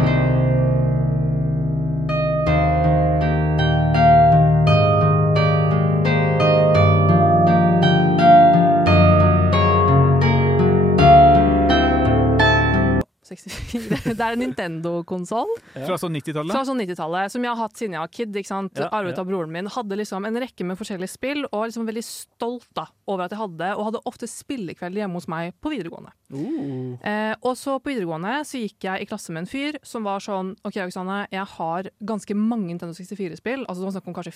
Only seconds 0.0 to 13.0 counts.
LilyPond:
<<
  \new Staff \with { instrumentName = "Harp" } { \time 3/4 \key c \minor \tempo 4 = 84 <c'' d'' ees'' g''>2~ <c'' d'' ees'' g''>8 ees''8 | \key ees \major c''4. g''8 f''4 | ees''4 d''4 c''8 ees''8 | d''4. g''8 f''4 |
ees''4 des''4 bes'4 | \key d \phrygian f''4 g''4 a''4 | }
  \new Staff \with { instrumentName = "Harp" } { \time 3/4 \key c \minor << { <c, ees bes c' g'>2.~ | \key ees \major <c, ees bes c' g'>2.~ | <c, ees bes c' g'>2. | r2. |
r2. | \key d \phrygian r2. | } \\ { r2. | ees,8 ees8 <bes g'>8 bes,8 <bes g'>8 ees8 | aes,8 ees8 <bes g'>8 aes8 <bes g'>8 ees8 | g,8 f8 <bes g'>8 d8 <bes g'>8 f8 |
ges,8 ges8 <bes aes'>8 des8 <bes aes'>8 ges8 | d,8 g8 <c' e'>8 a,8 <c' e'>8 g8 | } >> }
>>